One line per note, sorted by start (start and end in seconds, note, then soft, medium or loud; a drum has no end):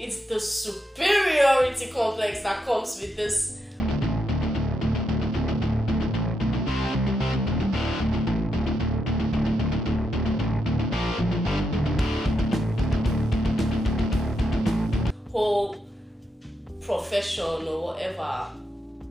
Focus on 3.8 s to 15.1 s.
3.80 3.93 D1 medium
3.89 4.01 D2 medium
3.89 4.01 A2 medium
4.02 4.19 A1 medium
4.02 4.26 D2 medium
4.02 4.26 A2 medium
4.29 4.46 D1 medium
4.29 4.41 D2 medium
4.29 4.41 A2 medium
4.42 4.53 D2 medium
4.42 4.54 A2 medium
4.55 4.72 D1 medium
4.55 4.79 D2 medium
4.55 4.79 A2 medium
4.81 4.99 D1 medium
4.81 4.94 D2 medium
4.81 4.94 A2 medium
4.95 5.07 D2 medium
4.95 5.08 A2 medium
5.08 5.25 D1 medium
5.08 5.21 D2 medium
5.08 5.20 A2 medium
5.22 5.34 D2 medium
5.22 5.33 A2 medium
5.34 5.52 D1 medium
5.34 5.47 D2 medium
5.34 5.47 A2 medium
5.48 5.61 D2 medium
5.48 5.61 A2 medium
5.62 5.79 D1 medium
5.62 5.85 D2 medium
5.62 5.86 A2 medium
5.88 6.05 D1 medium
5.88 6.00 D2 medium
5.88 5.99 A2 medium
6.01 6.13 D2 medium
6.01 6.13 A2 medium
6.14 6.31 A1 medium
6.14 6.38 D2 medium
6.14 6.38 A2 medium
6.40 6.58 B1 medium
6.40 6.53 D2 medium
6.40 6.52 A2 medium
6.53 6.66 D2 medium
6.53 6.67 A2 medium
6.67 6.85 C2 medium
6.67 6.92 C3 medium
6.67 6.92 G3 medium
6.67 6.93 C4 medium
6.93 7.12 C2 medium
6.93 7.06 C3 medium
6.93 7.06 G3 medium
7.07 7.19 C3 medium
7.07 7.20 G3 medium
7.20 7.38 C2 medium
7.20 7.32 C3 medium
7.20 7.32 G3 medium
7.20 7.33 C4 loud
7.33 7.46 C3 medium
7.33 7.46 G3 medium
7.46 7.64 D#1 medium
7.46 7.59 C3 medium
7.46 7.59 G3 medium
7.60 7.73 C3 medium
7.60 7.74 G3 medium
7.73 7.90 D1 medium
7.73 7.99 D2 loud
7.73 7.99 A2 medium
7.73 7.99 D3 loud
8.00 8.17 D1 medium
8.00 8.13 D2 medium
8.00 8.13 A2 medium
8.14 8.26 D2 medium
8.14 8.26 A2 medium
8.27 8.44 A1 medium
8.27 8.51 D2 medium
8.27 8.51 A2 medium
8.53 8.71 D1 loud
8.53 8.66 D2 medium
8.53 8.65 A2 medium
8.66 8.79 D2 medium
8.66 8.79 A2 medium
8.80 8.98 D1 medium
8.80 9.04 D2 medium
8.80 9.04 A2 medium
9.06 9.24 D1 medium
9.06 9.19 D2 medium
9.06 9.19 A2 medium
9.20 9.32 D2 medium
9.20 9.33 A2 medium
9.32 9.50 D1 medium
9.32 9.46 D2 medium
9.32 9.45 A2 medium
9.46 9.59 D2 medium
9.46 9.58 A2 medium
9.60 9.77 D1 medium
9.60 9.71 D2 medium
9.60 9.71 A2 medium
9.72 9.85 D2 medium
9.72 9.86 A2 medium
9.86 10.04 D1 medium
9.86 10.10 D2 medium
9.86 10.11 A2 medium
10.13 10.30 D1 medium
10.13 10.25 D2 medium
10.13 10.24 A2 medium
10.26 10.38 D2 medium
10.26 10.38 A2 medium
10.39 10.57 A1 medium
10.39 10.63 D2 medium
10.39 10.64 A2 medium
10.66 10.83 D1 medium
10.66 10.79 D2 medium
10.66 10.78 A2 medium
10.80 10.92 D2 medium
10.80 10.93 A2 medium
10.92 11.10 A#1 medium
10.92 11.18 A#2 medium
10.92 11.17 F3 medium
10.92 11.18 A#3 medium
11.19 11.36 A1 medium
11.19 11.31 A#2 medium
11.19 11.30 F3 medium
11.32 11.45 A#2 medium
11.32 11.46 F3 medium
11.46 11.63 G1 medium
11.46 11.58 G2 medium
11.46 11.58 D3 medium
11.46 11.58 G3 loud
11.59 11.72 G2 medium
11.59 11.72 D3 medium
11.73 11.99 D#1 medium
11.73 11.85 G2 medium
11.73 11.85 D3 medium
11.86 11.98 G2 medium
11.86 11.99 D3 medium
11.99 12.16 D1 medium
11.99 12.24 D2 loud
11.99 12.24 A2 loud
11.99 12.25 D3 loud
11.99 kick loud
11.99 open hi-hat soft
12.25 12.43 D1 medium
12.25 12.38 D2 medium
12.25 12.38 A2 medium
12.25 kick medium
12.39 12.50 D2 medium
12.39 12.51 A2 medium
12.39 kick medium
12.51 12.70 A1 medium
12.51 12.76 D2 medium
12.51 12.76 A2 medium
12.51 snare loud
12.51 open hi-hat soft
12.78 12.97 D1 medium
12.78 12.91 D2 medium
12.78 12.91 A2 medium
12.78 kick medium
12.92 13.03 D2 medium
12.92 13.04 A2 medium
12.92 kick medium
13.04 13.23 D1 medium
13.04 13.29 D2 medium
13.04 13.30 A2 medium
13.04 kick loud
13.04 open hi-hat medium
13.32 13.50 D1 medium
13.32 13.44 D2 medium
13.32 13.44 A2 medium
13.32 kick medium
13.45 13.57 D2 medium
13.45 13.57 A2 medium
13.45 kick medium
13.58 13.76 D1 medium
13.58 13.71 D2 medium
13.58 13.70 A2 medium
13.58 snare loud
13.58 open hi-hat medium
13.72 13.84 D2 medium
13.72 13.84 A2 medium
13.85 14.03 D1 medium
13.85 13.97 D2 medium
13.85 13.97 A2 medium
13.85 kick medium
13.99 14.10 D2 medium
13.99 14.11 A2 medium
13.99 kick medium
14.12 14.30 D1 medium
14.12 14.36 D2 medium
14.12 14.37 A2 medium
14.12 kick loud
14.12 open hi-hat medium
14.39 14.57 D1 medium
14.39 14.51 D2 medium
14.39 14.51 A2 medium
14.39 kick medium
14.52 14.64 D2 medium
14.52 14.65 A2 medium
14.52 kick medium
14.65 14.84 A1 loud
14.65 14.90 D2 medium
14.65 14.90 A2 medium
14.65 snare loud
14.65 open hi-hat medium
14.93 15.10 D1 medium
14.93 15.05 D2 medium
14.93 15.04 A2 medium
14.93 kick medium
15.06 15.10 D2 medium
15.06 15.10 A2 medium
15.06 kick medium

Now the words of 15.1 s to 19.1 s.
whole profession or whatever.